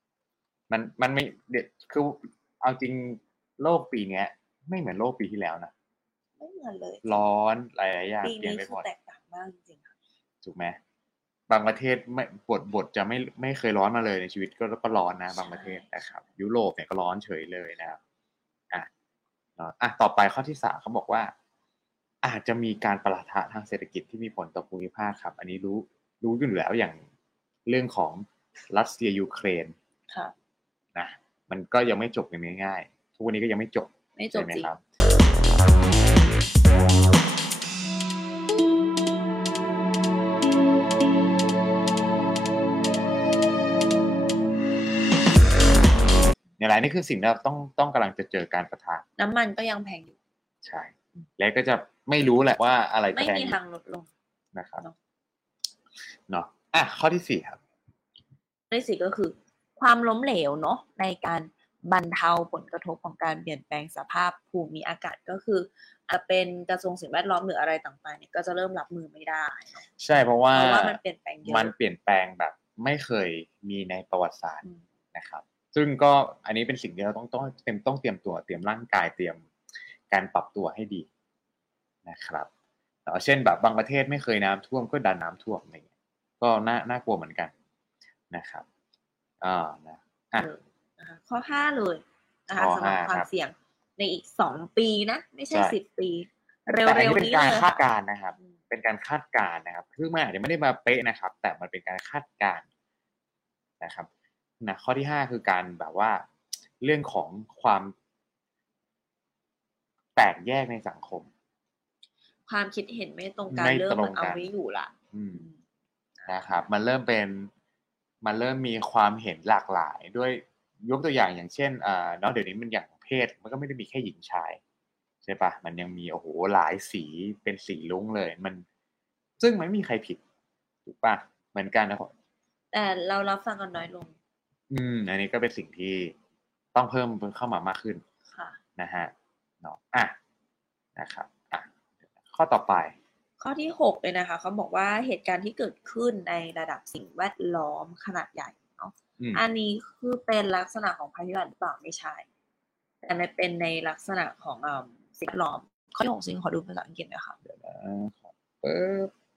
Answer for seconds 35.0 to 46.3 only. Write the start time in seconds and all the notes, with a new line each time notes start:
Already playing: F#1
35.10 closed hi-hat, shaker
35.20 E1, kick, snare, closed hi-hat, shaker
35.34 shaker
35.44 open hi-hat
35.58 F#2, closed hi-hat, shaker
35.68 kick, closed hi-hat, shaker
35.82 snare, shaker
35.92 A1, open hi-hat
36.07 closed hi-hat, shaker
36.16 A1, kick, snare, closed hi-hat, shaker
36.32 shaker
36.41 open hi-hat
36.55 kick, closed hi-hat, shaker
36.65 F#2, kick, closed hi-hat, shaker
36.79 shaker
36.89 open hi-hat
37.02 closed hi-hat, shaker
37.13 snare, closed hi-hat, shaker
37.28 shaker
37.38 open hi-hat
37.51 closed hi-hat, shaker
37.62 F#3 A3 C#4 F#4 C#5, closed hi-hat, crash
37.83 E4
38.00 closed hi-hat
38.10 closed hi-hat
38.49 A4, closed hi-hat
38.58 E4, closed hi-hat
38.97 E4, closed hi-hat
39.07 E4 A4, closed hi-hat
39.46 closed hi-hat
39.55 closed hi-hat
39.81 C#5
39.94 closed hi-hat
40.04 closed hi-hat
40.42 C#4, closed hi-hat
40.52 closed hi-hat
40.91 closed hi-hat
41.00 C#4, closed hi-hat
41.39 closed hi-hat
41.49 E4, closed hi-hat
41.88 closed hi-hat
41.97 closed hi-hat
42.36 closed hi-hat
42.46 closed hi-hat
42.81 D#5, closed hi-hat
42.94 closed hi-hat
43.33 closed hi-hat
43.42 closed hi-hat
43.81 closed hi-hat
43.91 closed hi-hat
44.29 closed hi-hat
44.39 reverse cymbal
45.12 snare
45.26 snare
45.36 F#1 A3 C#4 F#4 C#5, kick, crash, shaker
45.50 F#1, closed hi-hat, shaker
45.60 open hi-hat
45.75 F#1, closed hi-hat, shaker
45.84 kick, snare, shaker
45.89 C#5
45.99 closed hi-hat, shaker
46.08 open hi-hat
46.22 E1, closed hi-hat, shaker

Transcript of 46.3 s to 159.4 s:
เนี่ยแหละนี่คือสิ่งที่เราต้องต้องกำลังจะเจอการประทะน้ำมันก็ยังแพงอยู่ใช่และก็จะไม่รู้แหละว่าอะไรจะไม่แพงมีอยู่ทางลดลงนะครับเนอะเนาะอะข้อที่สี่ครับที่สี่ก็คือความล้มเหลวเนาะในการบรรเทาผลกระทบของการเปลี่ยนแปลงสภาพภูมิอากาศก็คืออาจจะเป็นกระทรวงสิ่งแวดล้อมหรืออะไรต่างๆเนี่ยก็จะเริ่มรับมือไม่ได้เนอะใช่เพราะว่าเพราะว่ามันเปลี่ยนแปลงเยอะมันเปลี่ยนแปลงแบบไม่เคยมีในประวัติศาสตร์อืมนะครับซึ่งก็อันนี้เป็นสิ่งที่เราต้องต้องเตรียมต้องเตรียมตัวเตรียมร่างกายเตรียมการปรับตัวให้ดีนะครับเนาะเช่นแบบบางประเทศไม่เคยน้ำท่วมก็ดันน้ำท่วมอะไรเงี้ยก็น่าน่ากลัวเหมือนกันนะครับอ่านะอะเออนะคะข้อห้าเลยนะคะข้อสำหรับห้าความครับเสี่ยงในอีกสองปีนะไม่ใช่ใช่สิบปีเร็วแต่อันๆนี้เป็นนี้การเลยคาดการณ์นะครับอืมเป็นการคาดการณ์นะครับคือมันอาจจะไม่ได้มาเป๊ะนะครับ แต่มันเป็นการคาดการณ์นะครับนะข้อที่ห้าคือการแบบว่าเรื่องของความแตกแยกในสังคมความคิดเห็นไม่ตรงกันไม่เริ่มตรงเอากันไม่อยู่ละอืมอืมนะครับ มันเริ่มเป็นมันเริ่มมีความเห็นหลากหลายด้วยยกตัวอย่างอย่างเช่นอ่าเนาะเดี๋ยวนี้มันอย่างเพศ มันก็ไม่ได้มีแค่หญิงชายใช่ปะมันยังมีโอ้โหหลายสีเป็นสีลุ้งเลย มันซึ่งมันไม่มีใครผิดถูกปะเหมือนกันนะครับแต่เรารับฟังกันน้อยลงอืม อันนี้ก็เป็นสิ่งที่ต้องเพิ่มเข้ามามากขึ้นค่ะนะฮะเนาะอะนะครับอะข้อต่อไปข้อที่หกเลยนะคะเขาบอกว่าเหตุการณ์ที่เกิดขึ้นในระดับสิ่งแวดล้อมขนาดใหญ่เนาะออืมอันนี้คือเป็นลักษณะของภัยพิบัติหรือเปล่าไม่ใช่แต่ในเป็นในลักษณะของอ่าสิ่งแวดล้อมข้อที่หกซิงขอดูภาษาอังกฤษหนะคะเดี๋ยวนะปึ๊บ